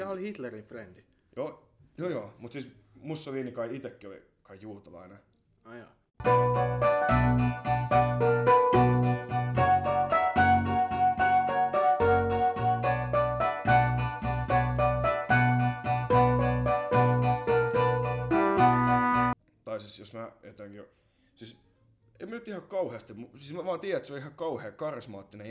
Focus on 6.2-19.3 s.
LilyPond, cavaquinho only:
\new Staff \with { instrumentName = "Cavaquinho" } { \time 6/8 \key b \minor \tempo 4. = 73 <d' b' d'' fis''>8 <d' b' d'' fis''>8 <d' b' d'' fis''>8 <d' b' d'' fis''>8 <d' b' d'' fis''>8 <d' b' d'' fis''>8 | <d' b' d'' fis''>8 <d' b' d'' fis''>8 <d' b' d'' fis''>8 <d' b' d'' fis''>8 <d' b' d'' fis''>8 <d' b' d'' fis''>8 | <fis' ais' cis'' fis''>8 <fis' ais' cis'' fis''>8 <fis' ais' cis'' fis''>8 <fis' ais' cis'' fis''>8 <fis' ais' cis'' fis''>8 <fis' ais' cis'' fis''>8 | <fis' ais' cis'' fis''>8 <fis' ais' cis'' fis''>8 <fis' ais' cis'' fis''>8 <fis' ais' cis'' fis''>8 <fis' ais' cis'' fis''>8 <fis' ais' cis'' fis''>8 |
<d' b' d'' fis''>8 <d' b' d'' fis''>8 <d' b' d'' fis''>8 <d' b' d'' fis''>8 <d' b' d'' fis''>8 <d' b' d'' fis''>8 | <d' b' d'' fis''>8 <d' b' d'' fis''>8 <d' b' d'' fis''>8 <d' b' d'' fis''>8 <d' b' d'' fis''>8 <d' b' d'' fis''>8 | <d' b' d'' fis''>8 <d' b' d'' fis''>8 <d' b' d'' fis''>8 <d' b' d'' fis''>8 <d' b' d'' fis''>8 <d' b' d'' fis''>8 | <d' b' d'' fis''>8 <d' b' d'' fis''>8 <d' b' d'' fis''>8 <d' b' d'' fis''>8 <d' b' d'' fis''>8 <d' b' d'' fis''>8 | }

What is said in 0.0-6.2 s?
Se oli Hitlerin frendi. Joo, joo, joo. mutta siis Mussolini kai itekin oli kai juutalainen. Ai joo.